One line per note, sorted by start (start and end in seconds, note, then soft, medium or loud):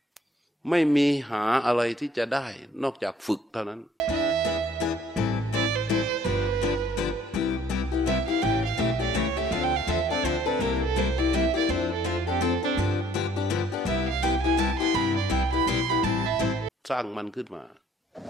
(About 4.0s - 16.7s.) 4.08 4.94 E2 medium
4.08 4.29 E3 medium
4.08 4.29 B3 medium
4.08 4.29 D4 medium
4.08 4.29 G#4 medium
4.13 4.79 E5 loud
4.45 4.55 E3 medium
4.45 4.55 B3 medium
4.45 4.55 D4 medium
4.45 4.56 G#4 medium
4.80 4.91 E3 medium
4.80 4.91 B3 medium
4.80 4.91 D4 medium
4.80 4.92 G#4 medium
5.16 6.03 A1 medium
5.16 5.37 E3 medium
5.16 5.37 G3 medium
5.16 5.37 C4 medium
5.16 5.37 E4 medium
5.16 5.37 A4 medium
5.52 5.63 E3 medium
5.52 5.64 G3 medium
5.52 5.64 C4 medium
5.52 5.64 E4 medium
5.52 5.64 A4 medium
5.52 5.77 D5 medium
5.76 5.89 C5 medium
5.89 6.00 E3 medium
5.89 6.00 G3 medium
5.89 6.00 C4 medium
5.89 6.00 E4 medium
5.89 6.00 A4 medium
5.89 6.26 C5 medium
6.24 7.12 G1 medium
6.24 6.45 D3 medium
6.24 6.45 F3 medium
6.24 6.46 B3 medium
6.24 6.46 D4 medium
6.24 6.46 G4 medium
6.24 7.19 B4 medium
6.62 6.72 D3 medium
6.62 6.73 F3 medium
6.62 6.73 B3 medium
6.62 6.73 D4 medium
6.62 6.73 G4 medium
6.97 7.08 D3 medium
6.97 7.08 F3 medium
6.97 7.08 B3 medium
6.97 7.09 D4 loud
6.97 7.08 G4 medium
7.34 8.20 C2 medium
7.34 7.54 C3 medium
7.34 7.54 G3 medium
7.34 7.54 B3 medium
7.34 7.55 E4 medium
7.34 7.55 G4 medium
7.70 7.80 C3 medium
7.70 7.81 G3 medium
7.70 7.81 B3 medium
7.70 7.81 E4 medium
7.70 7.81 G4 medium
7.92 8.06 B3 soft
7.92 8.06 E4 soft
7.92 8.05 G4 soft
8.06 8.17 C3 medium
8.06 8.17 G3 medium
8.06 8.17 B3 medium
8.06 8.17 E4 medium
8.06 8.17 G4 loud
8.06 8.26 E5 medium
8.28 8.42 B3 soft
8.28 8.42 E4 soft
8.28 8.41 G4 soft
8.28 8.44 F5 medium
8.42 8.71 A1 medium
8.42 8.62 C#3 medium
8.42 8.62 E3 medium
8.42 8.63 A3 medium
8.42 8.63 C#4 medium
8.42 8.63 G4 medium
8.42 8.64 G5 medium
8.65 8.81 F5 medium
8.77 9.09 B1 medium
8.77 8.89 C#3 medium
8.77 8.89 E3 medium
8.77 8.89 A3 medium
8.77 8.89 C#4 medium
8.77 8.89 G4 medium
8.77 9.01 E5 medium
9.00 9.14 A3 soft
9.00 9.14 C#4 soft
9.00 9.14 G4 medium
9.00 9.17 D5 medium
9.14 9.46 C#2 medium
9.14 9.25 C#3 medium
9.14 9.26 E3 medium
9.14 9.26 A3 medium
9.14 9.26 C#4 medium
9.14 9.26 G4 medium
9.14 9.39 C#5 medium
9.37 9.51 A3 soft
9.37 9.51 C#4 soft
9.37 9.50 G4 medium
9.37 9.53 E5 medium
9.51 9.80 D2 medium
9.51 9.72 D3 medium
9.51 9.72 F3 medium
9.51 9.72 C4 medium
9.51 9.72 D4 medium
9.51 9.72 A4 medium
9.51 9.65 F5 medium
9.63 9.78 G5 medium
9.76 9.92 F5 medium
9.87 10.18 E2 medium
9.87 9.98 D3 medium
9.87 9.98 F3 medium
9.87 9.99 C4 medium
9.87 9.99 D4 medium
9.87 9.99 A4 medium
9.87 10.11 E5 medium
10.10 10.24 C4 soft
10.10 10.24 D4 soft
10.10 10.24 A4 soft
10.10 10.27 D5 medium
10.23 10.54 D2 medium
10.23 10.35 D3 medium
10.23 10.35 F3 medium
10.23 10.35 C4 medium
10.23 10.35 D4 medium
10.23 10.36 A4 medium
10.23 10.47 C5 medium
10.46 10.60 C4 soft
10.46 10.60 D4 medium
10.46 10.59 A4 medium
10.46 10.62 B4 medium
10.59 11.47 C2 medium
10.59 10.81 C3 medium
10.59 10.81 G3 medium
10.59 10.81 A#3 medium
10.59 10.81 E4 medium
10.59 10.81 G4 medium
10.59 10.82 A#4 medium
10.83 11.00 A4 medium
10.96 11.07 C3 medium
10.96 11.07 G3 medium
10.96 11.07 A#3 medium
10.96 11.08 E4 medium
10.96 11.08 G4 medium
10.96 11.20 C5 medium
11.18 11.33 A#3 soft
11.18 11.32 E4 soft
11.18 11.32 G4 soft
11.18 11.36 D5 medium
11.33 11.44 C3 medium
11.33 11.44 G3 medium
11.33 11.44 A#3 medium
11.33 11.44 E4 medium
11.33 11.44 G4 medium
11.33 11.55 E5 medium
11.54 11.69 A#3 soft
11.54 11.68 E4 soft
11.54 11.68 G4 medium
11.54 11.71 D5 medium
11.69 12.56 F2 medium
11.69 11.89 F3 medium
11.69 11.89 C4 medium
11.69 11.90 D4 medium
11.69 11.90 A4 medium
11.69 11.91 C5 medium
11.92 12.07 A4 medium
12.04 12.16 F3 medium
12.04 12.16 C4 medium
12.04 12.16 D4 medium
12.04 12.27 F4 medium
12.04 12.16 A4 medium
12.27 12.40 C4 soft
12.27 12.41 D4 soft
12.27 12.44 G4 medium
12.27 12.41 A4 soft
12.41 12.52 F3 medium
12.41 12.52 C4 medium
12.41 12.52 D4 medium
12.41 12.52 A4 medium
12.41 12.64 A4 medium
12.63 12.78 C4 soft
12.63 12.77 D4 soft
12.63 12.73 D4 medium
12.63 12.77 A4 medium
12.77 13.64 G2 medium
12.77 12.98 D3 medium
12.77 12.98 F3 medium
12.77 12.99 B3 medium
12.77 12.99 D4 medium
12.77 12.99 G4 medium
13.14 13.25 D3 medium
13.14 13.25 F3 medium
13.14 13.25 B3 medium
13.14 13.25 D4 medium
13.14 13.25 G4 medium
13.36 13.49 B3 soft
13.36 13.50 D4 soft
13.36 13.50 G4 soft
13.50 13.61 D3 medium
13.50 13.61 F3 medium
13.50 13.61 B3 loud
13.50 13.61 D4 medium
13.50 13.61 G4 medium
13.72 13.85 B3 medium
13.72 13.86 D4 soft
13.72 13.86 G4 medium
13.85 14.73 C2 loud
13.85 14.06 C3 medium
13.85 14.07 G3 medium
13.85 14.07 B3 medium
13.85 14.07 E4 medium
13.85 14.07 G4 medium
13.85 14.07 E5 medium
14.09 14.24 F5 medium
14.22 14.33 C3 medium
14.22 14.34 G3 medium
14.22 14.34 B3 medium
14.22 14.34 E4 medium
14.22 14.34 G4 medium
14.22 14.42 G5 medium
14.42 14.57 B3 soft
14.42 14.58 E4 soft
14.42 14.58 G4 soft
14.42 14.60 G#5 medium
14.57 14.69 C3 medium
14.57 14.69 G3 medium
14.57 14.70 B3 medium
14.57 14.70 E4 loud
14.57 14.70 G4 loud
14.57 14.78 A5 medium
14.79 14.93 B3 medium
14.79 14.94 E4 medium
14.79 14.93 G4 medium
14.79 14.96 C6 loud
14.94 15.24 G2 medium
14.94 15.15 C3 medium
14.94 15.15 G3 medium
14.94 15.15 B3 medium
14.94 15.16 E4 medium
14.94 15.15 G4 medium
14.94 15.16 B5 medium
15.17 15.33 D5 medium
15.30 15.61 C2 medium
15.30 15.41 C3 medium
15.30 15.41 G3 medium
15.30 15.42 B3 medium
15.30 15.42 E4 medium
15.30 15.42 G4 medium
15.30 15.52 G5 medium
15.53 15.67 B3 soft
15.53 15.67 E4 soft
15.53 15.67 G4 medium
15.53 15.69 B5 loud
15.66 15.98 B1 medium
15.66 15.78 C3 medium
15.66 15.79 G3 medium
15.66 15.79 B3 medium
15.66 15.79 E4 loud
15.66 15.79 G4 loud
15.66 15.91 C6 loud
15.89 16.04 B3 soft
15.89 16.03 E4 soft
15.89 16.03 G4 medium
15.89 16.05 B5 medium
16.03 16.32 A1 medium
16.03 16.24 E3 medium
16.03 16.24 G3 medium
16.03 16.24 C4 medium
16.03 16.24 E4 medium
16.03 16.24 A4 medium
16.03 16.27 A5 medium
16.26 16.43 E5 medium
16.39 16.69 A1 medium
16.39 16.50 E3 medium
16.39 16.50 G3 medium
16.39 16.51 C4 medium
16.39 16.51 E4 medium
16.39 16.51 A4 medium
16.39 16.61 C5 medium
16.62 16.69 A4 medium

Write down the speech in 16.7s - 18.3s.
สร้างมันขึ้นมา